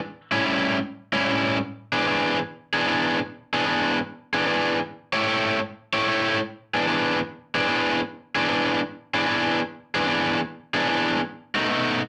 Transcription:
0.31 A2 G3 C#4 E4
0.45 A2 G3 C#4 E4
1.13 A2 G3 C#4 E4
1.25 A2 G3 C#4 E4
1.92 E3 B3 D4 G#4
2.06 E3 B3 D4 G#4
2.73 E3 B3 D4 G#4
2.86 E3 B3 D4 G#4
3.53 E3 B3 D4 G#4
3.66 E3 B3 D4 G#4
4.33 E3 B3 D4 G#4
4.46 E3 B3 D4 G#4
5.13 A3 E4 G4 C#5
5.27 A3 E4 G4 C#5
5.93 A3 E4 G4 C#5
6.08 A3 E4 G4 C#5
6.74 E3 B3 D4 G#4
6.87 E3 B3 D4 G#4
7.54 E3 B3 D4 G#4
7.68 E3 B3 D4 G#4
8.35 E3 B3 D4 G#4
8.48 E3 B3 D4 G#4
9.14 E3 B3 D4 G#4
9.27 E3 B3 D4 G#4
9.94 E3 B3 D4 G#4
10.07 E3 B3 D4 G#4
10.74 E3 B3 D4 G#4
10.87 E3 B3 D4 G#4
11.54 B2 A3 D#4 F#4
11.69 B2 A3 D#4 F#4

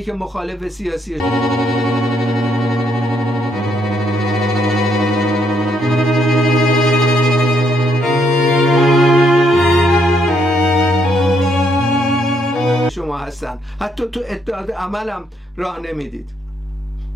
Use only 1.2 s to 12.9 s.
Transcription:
Already playing: C#4 F#4 A#4
1.26 A#2
3.53 G#2 D#4 F#4 B4
5.80 B2 G#4 D#5
8.02 C#3 F4 A#4 F5
8.77 G#4 G#5
9.14 G#4
9.51 F2 A#5
9.89 G#5
10.28 F#2 D#4 A#4 F#5
11.04 C#4 B4 G#5
11.41 C#5
11.80 A#2 C#5
12.54 B2 D#4 B4 F#5

